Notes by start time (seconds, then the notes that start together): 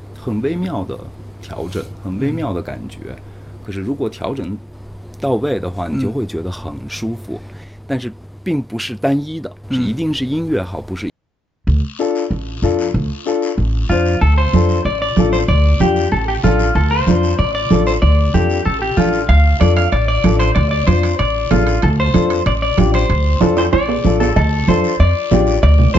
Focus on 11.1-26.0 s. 11.67 D2, long guiro
11.99 D4 F4 A4, short guiro
12.15 short guiro
12.31 A1, long guiro
12.62 F2 D4 F4 A4, short guiro
12.79 short guiro
12.94 D2, long guiro
13.26 D4 F4 A4, short guiro
13.42 short guiro
13.58 A1, long guiro
13.89 F2 D4 F4 C5, short guiro
14.06 short guiro
14.21 D2 A4, high conga, long guiro
14.38 C5
14.53 F2 D4 F4 A4, high conga, short guiro
14.69 short guiro
14.85 A1 D5, high conga, long guiro
15.02 D5
15.17 A1 D4 F4 A4, high conga, short guiro
15.33 C5, short guiro
15.48 D2 D5, high conga, long guiro
15.80 F2 D4 F4 G4, high conga, short guiro
15.96 short guiro
16.12 A1 A4, high conga, long guiro
16.28 G4
16.43 A1 D4 F4 A4, high conga, short guiro
16.59 short guiro
16.75 D2 A4, high conga, long guiro
16.91 C5
17.07 F2 D4 F4 C5, high conga, short guiro
17.23 short guiro
17.39 A1 D5, high conga, long guiro
17.55 D5
17.70 A1 D4 F4 A4, high conga, short guiro
17.86 C5, short guiro
18.02 D2 D5, high conga, long guiro
18.34 F2 D4 F4 G4 A4, high conga, short guiro
18.50 short guiro
18.65 A1 A4, high conga, long guiro
18.82 G4
18.97 A1 D4 F4 A4, high conga, short guiro
19.13 short guiro
19.29 D2 F5, high conga, high timbale, long guiro
19.60 F2 D4 F4 A4 D5, high conga, high timbale, short guiro
19.76 F5, high timbale, short guiro
19.92 A1 D5, high conga, high timbale, long guiro
20.08 D5
20.24 A1 D4 F4 A4, high conga, high timbale, short guiro
20.39 C5, high timbale, short guiro
20.55 D2 D5, high conga, high timbale, long guiro
20.71 D5
20.87 F2 D4 F4 C5, high conga, high timbale, short guiro
21.03 high timbale, short guiro
21.19 A1 D5, high conga, high timbale, long guiro
21.51 A1 D4 F4 A4, high conga, high timbale, low timbale, short guiro
21.67 high timbale, short guiro
21.82 D2 A4, high conga, high timbale, long guiro
22.00 C5
22.14 F2 D4 F4 A4, high conga, high timbale, short guiro
22.30 high timbale, short guiro
22.46 A1 D5, high conga, high timbale, long guiro
22.62 D5
22.77 A1 D4 F4 G4, high conga, high timbale, short guiro
22.94 C5, high timbale, short guiro
23.09 D2, high conga, high timbale, long guiro
23.41 F2 D4 F4 A4, high conga, high timbale, short guiro
23.57 C5, high timbale, short guiro
23.73 A1 D5, high conga, high timbale, long guiro
23.89 low timbale
24.04 A1 D4 F4 A4, high conga, short guiro
24.20 A4, low timbale, short guiro
24.36 D2 A4, cowbell, high conga, long guiro
24.68 F2 D4 F4 A4 C5, cowbell, high conga, short guiro
24.84 short guiro
25.00 F2 D5, cowbell, high conga, long guiro
25.31 A1 D4 F4 G4, cowbell, high conga, low timbale, short guiro
25.47 short guiro
25.63 D2 D5, cowbell, high conga, long guiro
25.78 low conga
25.94 F2 D4 F4 A4 C5, cowbell, high conga, short guiro